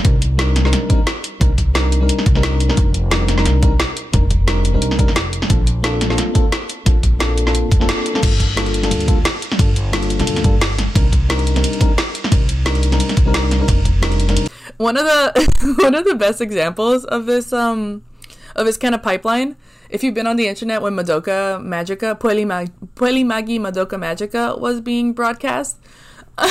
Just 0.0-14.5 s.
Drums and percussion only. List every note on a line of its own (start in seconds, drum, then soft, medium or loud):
0.05 kick loud
0.05 closed hi-hat medium
0.22 closed hi-hat medium
0.39 snare loud
0.39 closed hi-hat medium
0.56 snare soft
0.56 closed hi-hat medium
0.65 snare soft
0.73 snare soft
0.73 closed hi-hat medium
0.90 kick loud
0.90 closed hi-hat medium
1.07 snare loud
1.07 closed hi-hat medium
1.24 closed hi-hat medium
1.41 kick loud
1.41 closed hi-hat medium
1.58 kick medium
1.58 closed hi-hat medium
1.75 snare loud
1.75 closed hi-hat medium
1.92 closed hi-hat medium
2.09 closed hi-hat medium
2.19 snare soft
2.26 kick loud
2.26 closed hi-hat medium
2.35 snare soft
2.43 snare loud
2.43 closed hi-hat medium
2.60 closed hi-hat medium
2.69 snare soft
2.77 kick loud
2.77 closed hi-hat medium
2.94 closed hi-hat medium
3.11 snare loud
3.11 closed hi-hat medium
3.28 snare soft
3.28 closed hi-hat medium
3.38 snare soft
3.46 snare soft
3.46 closed hi-hat medium
3.63 kick loud
3.63 closed hi-hat medium
3.80 snare loud
3.80 closed hi-hat medium
3.97 closed hi-hat medium
4.13 kick loud
4.13 closed hi-hat medium
4.30 kick medium
4.30 closed hi-hat medium
4.48 snare loud
4.48 closed hi-hat medium
4.65 closed hi-hat medium
4.82 closed hi-hat medium
4.91 snare soft
4.99 kick loud
4.99 closed hi-hat medium
5.08 snare soft
5.16 snare loud
5.16 closed hi-hat loud
5.33 closed hi-hat medium
5.42 snare soft
5.50 kick loud
5.50 closed hi-hat loud
5.67 closed hi-hat medium
5.84 snare loud
5.84 closed hi-hat loud
6.01 snare soft
6.01 closed hi-hat medium
6.10 snare soft
6.18 snare soft
6.18 closed hi-hat loud
6.35 kick loud
6.35 closed hi-hat medium
6.52 snare loud
6.52 closed hi-hat loud
6.69 closed hi-hat medium
6.86 kick loud
6.86 closed hi-hat loud
7.03 kick medium
7.03 closed hi-hat medium
7.20 snare loud
7.20 closed hi-hat loud
7.38 closed hi-hat medium
7.47 snare soft
7.55 closed hi-hat loud
7.72 kick loud
7.72 closed hi-hat medium
7.81 snare soft
7.89 snare loud
7.89 closed hi-hat loud
8.06 closed hi-hat medium
8.15 snare soft
8.23 kick loud
8.23 closed hi-hat loud
8.23 crash loud
8.23 ride medium
8.40 kick medium
8.40 closed hi-hat medium
8.57 snare loud
8.57 closed hi-hat loud
8.57 ride medium
8.66 closed hi-hat soft
8.74 closed hi-hat medium
8.83 snare soft
8.83 closed hi-hat soft
8.91 closed hi-hat loud
8.91 ride medium
9.00 closed hi-hat soft
9.08 kick loud
9.08 closed hi-hat medium
9.25 snare loud
9.25 closed hi-hat loud
9.25 ride medium
9.42 closed hi-hat medium
9.52 snare medium
9.59 kick loud
9.59 closed hi-hat medium
9.59 ride medium
9.76 closed hi-hat medium
9.93 snare loud
9.93 closed hi-hat medium
9.93 ride medium
10.03 closed hi-hat soft
10.10 closed hi-hat medium
10.20 snare soft
10.20 closed hi-hat soft
10.27 closed hi-hat loud
10.27 ride medium
10.36 snare soft
10.36 closed hi-hat soft
10.44 kick loud
10.44 closed hi-hat medium
10.61 snare loud
10.61 closed hi-hat loud
10.61 ride medium
10.78 snare soft
10.78 closed hi-hat medium
10.95 kick loud
10.95 closed hi-hat medium
10.95 ride medium
11.13 kick medium
11.13 closed hi-hat medium
11.30 snare loud
11.30 closed hi-hat medium
11.30 ride medium
11.39 closed hi-hat soft
11.47 closed hi-hat medium
11.56 snare soft
11.56 closed hi-hat soft
11.64 closed hi-hat medium
11.64 ride medium
11.73 closed hi-hat soft
11.81 kick loud
11.81 closed hi-hat medium
11.98 snare loud
11.98 closed hi-hat medium
11.98 ride medium
12.15 closed hi-hat medium
12.24 snare soft
12.32 kick loud
12.32 closed hi-hat medium
12.32 ride medium
12.49 closed hi-hat medium
12.66 snare loud
12.66 closed hi-hat medium
12.66 ride medium
12.75 closed hi-hat soft
12.83 closed hi-hat medium
12.92 snare soft
12.92 closed hi-hat soft
13.00 closed hi-hat medium
13.00 ride medium
13.09 snare soft
13.09 closed hi-hat soft
13.17 kick loud
13.17 closed hi-hat medium
13.34 snare loud
13.34 closed hi-hat medium
13.34 ride medium
13.51 snare soft
13.51 closed hi-hat medium
13.68 kick loud
13.68 closed hi-hat medium
13.68 ride medium
13.85 kick medium
13.85 closed hi-hat medium
14.03 snare loud
14.03 closed hi-hat medium
14.03 ride medium
14.12 closed hi-hat soft
14.20 closed hi-hat medium
14.29 snare soft
14.29 closed hi-hat soft
14.37 closed hi-hat medium
14.37 ride medium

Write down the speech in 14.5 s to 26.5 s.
One of the one of the best examples of this um of this kind of pipeline. If you've been on the internet when Madoka Magica, Pueli, Puella Magi Madoka Magica was being broadcast,